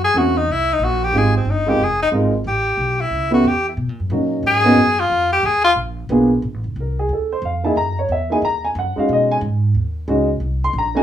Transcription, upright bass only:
0.00 0.13 F#2 medium
0.14 0.46 E2 medium
0.47 0.79 C2 medium
0.79 1.12 A#1 medium
1.12 1.44 G#1 medium
1.45 1.78 G1 medium
1.78 2.11 F1 medium
2.12 2.44 G#1 medium
2.44 2.77 A1 medium
2.77 3.10 B1 medium
3.11 3.43 C#2 medium
3.44 3.76 E2 medium
3.77 3.89 B2 medium
3.89 3.99 A#2 medium
4.00 4.09 F#2 medium
4.10 4.42 A#2 loud
4.43 4.75 G#2 medium
4.76 5.09 F#2 medium
5.10 5.42 F2 medium
5.43 5.75 D#2 loud
5.75 6.08 A#1 medium
6.09 6.42 B1 loud
6.42 6.54 A#1 medium
6.54 6.63 A1 medium
6.64 6.75 F1 medium
6.76 7.08 C2 medium
7.09 7.41 D2 medium
7.42 7.74 F2 medium
7.76 8.08 F#2 medium
8.09 8.41 E2 medium
8.42 8.74 D#2 medium
8.75 8.95 F#2 loud
8.97 muted upright bass stroke soft
9.09 9.41 B2 medium
9.41 9.74 G#2 loud
9.75 10.07 D#2 medium
10.08 10.39 C#2 medium
10.40 10.73 C2 medium
10.73 11.03 A#1 medium

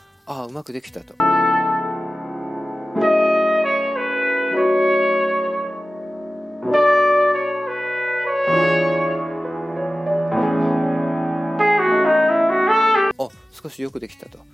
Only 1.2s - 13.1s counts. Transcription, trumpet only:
1.20 2.03 A4 medium
3.02 3.59 D#5 loud
3.64 3.98 C#5 medium
3.96 4.56 B4 medium
4.57 5.73 C#5 medium
6.74 7.31 D5 loud
7.34 7.69 C#5 medium
7.68 8.26 B4 medium
8.27 9.42 C#5 loud
11.60 11.80 G#4 medium
11.79 12.07 F#4 medium
12.06 12.30 D#4 medium
12.29 12.51 E4 medium
12.50 12.70 F#4 medium
12.68 12.97 A4 loud
12.95 13.11 G4 medium

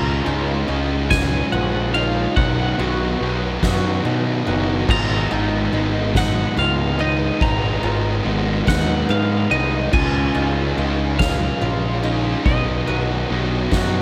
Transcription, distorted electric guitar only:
0.00 0.23 C#3 loud
0.00 0.24 G#3 loud
0.00 0.25 C#4 loud
0.00 0.25 F4 loud
0.24 0.66 C#3 loud
0.24 0.67 G#3 loud
0.24 0.67 C#4 loud
0.24 0.68 F4 loud
0.67 1.09 C#3 loud
0.67 1.09 G#3 loud
0.67 1.10 C#4 loud
0.67 1.11 F4 loud
1.10 1.93 C#3 loud
1.10 1.94 G#3 loud
1.10 1.94 C#4 loud
1.10 1.95 F4 loud
1.95 2.34 C#3 medium
1.95 2.34 G#3 medium
1.95 2.35 C#4 medium
1.95 2.35 F4 loud
2.35 2.77 B2 loud
2.35 2.78 D#3 loud
2.35 2.78 F#3 loud
2.35 2.80 B3 loud
2.35 2.80 D#4 loud
2.78 3.19 B2 loud
2.78 3.20 D#3 loud
2.78 3.20 F#3 loud
2.78 3.21 B3 loud
2.78 3.22 D#4 loud
3.20 3.62 B2 loud
3.20 3.62 D#3 medium
3.20 3.62 F#3 medium
3.20 3.64 B3 medium
3.20 3.65 D#4 loud
3.63 4.44 B2 medium
3.63 4.45 D#3 medium
3.63 4.45 F#3 loud
3.63 4.47 B3 loud
3.63 4.47 D#4 loud
4.46 4.86 B2 medium
4.46 4.86 D#3 medium
4.46 4.86 F#3 medium
4.46 4.88 B3 medium
4.46 4.89 D#4 loud
4.87 5.29 G#2 medium
4.87 5.29 D#3 loud
4.87 5.31 G#3 loud
4.87 5.31 B3 loud
4.87 5.31 D#4 loud
5.29 5.72 G#2 medium
5.29 5.71 D#3 loud
5.29 5.73 G#3 medium
5.29 5.73 B3 loud
5.29 5.74 D#4 loud
5.72 6.12 G#2 medium
5.72 6.13 D#3 loud
5.72 6.14 G#3 loud
5.72 6.14 B3 loud
5.72 6.15 D#4 loud
6.14 6.97 G#2 loud
6.14 6.98 D#3 loud
6.14 6.99 G#3 loud
6.14 6.99 B3 loud
6.14 7.00 D#4 loud
6.98 7.39 G#2 medium
6.98 7.40 D#3 medium
6.98 7.42 G#3 medium
6.98 7.41 B3 loud
6.98 7.42 D#4 loud
7.40 7.81 G#2 medium
7.40 7.82 D#3 loud
7.40 7.83 G#3 loud
7.40 7.83 B3 loud
7.40 7.85 D#4 loud
7.83 8.23 G#2 medium
7.83 8.23 D#3 loud
7.83 8.25 G#3 loud
7.83 8.24 B3 loud
7.83 8.26 D#4 loud
8.24 8.65 G#2 medium
8.24 8.65 D#3 medium
8.24 8.66 G#3 loud
8.24 8.67 B3 loud
8.24 8.68 D#4 loud
8.66 9.50 G#2 medium
8.66 9.50 D#3 medium
8.66 9.51 G#3 loud
8.66 9.52 B3 loud
8.66 9.53 D#4 loud
9.51 9.91 G#2 medium
9.51 9.91 D#3 medium
9.51 9.91 G#3 loud
9.51 9.92 B3 medium
9.51 9.94 D#4 medium
9.93 10.34 C#3 loud
9.93 10.35 G#3 loud
9.93 10.35 C#4 loud
9.93 10.36 F4 loud
10.36 10.76 C#3 medium
10.36 10.77 G#3 loud
10.36 10.78 C#4 loud
10.36 10.78 F4 loud
10.77 11.18 C#3 medium
10.77 11.19 G#3 loud
10.77 11.19 C#4 loud
10.77 11.19 F4 loud
11.19 12.02 C#3 medium
11.19 12.03 G#3 loud
11.19 12.03 C#4 loud
11.19 12.04 F4 loud
12.03 12.43 C#3 medium
12.03 12.44 G#3 medium
12.03 12.44 C#4 medium
12.03 12.44 F4 loud
12.45 12.86 B2 loud
12.45 12.87 D#3 medium
12.45 12.87 F#3 loud
12.45 12.89 B3 loud
12.45 12.89 D#4 loud
12.87 13.29 B2 medium
12.87 13.30 D#3 loud
12.87 13.30 F#3 medium
12.87 13.32 B3 loud
12.87 13.32 D#4 loud
13.30 13.71 B2 medium
13.30 13.72 D#3 medium
13.30 13.72 F#3 medium
13.30 13.74 B3 loud
13.30 13.74 D#4 loud
13.72 14.01 B2 loud
13.72 14.01 D#3 medium
13.72 14.01 F#3 loud
13.72 14.01 B3 loud
13.72 14.01 D#4 loud

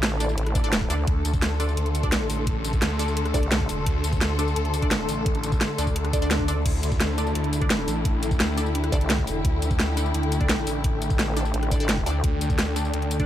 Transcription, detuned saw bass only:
1.07 1.23 D2 loud
1.25 1.76 D2 loud
1.77 2.28 D2 loud
2.30 2.80 A1 loud
2.82 3.33 D2 loud
3.69 3.85 E1 loud
3.86 4.03 D2 loud
4.04 4.55 D2 medium
4.56 5.07 D2 loud
5.09 5.60 A1 loud
5.78 6.12 D2 loud
6.13 6.64 D2 medium
6.66 6.82 D2 loud
6.83 7.34 D2 loud
7.35 7.86 D2 loud
7.88 8.39 A1 loud
8.40 8.91 D2 loud
9.27 9.43 E1 loud
9.45 9.61 D2 loud
9.62 10.13 D2 medium
10.14 10.65 D2 loud
10.67 11.18 A1 loud
12.24 12.40 D2 loud
12.41 12.92 D2 loud
12.94 13.26 D2 medium

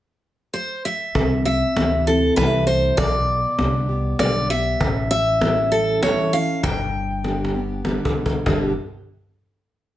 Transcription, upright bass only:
1.15 1.60 C2 medium
1.76 2.28 D2 medium
2.37 2.89 C2 medium
2.98 3.42 B1 medium
3.59 4.11 C2 medium
4.20 4.72 B1 medium
4.81 6.14 A1 medium
6.63 7.97 G1 medium
8.46 8.75 G1 medium

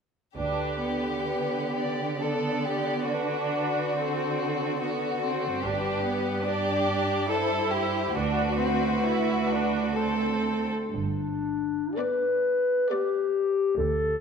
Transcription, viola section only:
0.38 0.80 D4 soft
0.85 2.21 B3 soft
2.22 3.07 B3 soft
3.09 3.97 D4 soft
3.98 4.80 C4 soft
4.82 5.22 B3 soft
5.22 5.63 C4 soft
5.64 6.06 D4 soft
6.05 6.46 B3 soft
6.47 7.30 D4 soft
7.29 8.14 E4 soft
8.14 8.58 D4 soft
8.59 9.03 C4 soft
9.04 9.49 E4 soft
9.50 9.96 D4 soft
9.96 10.71 C4 soft
11.97 12.68 B3 soft
12.90 13.56 B3 soft

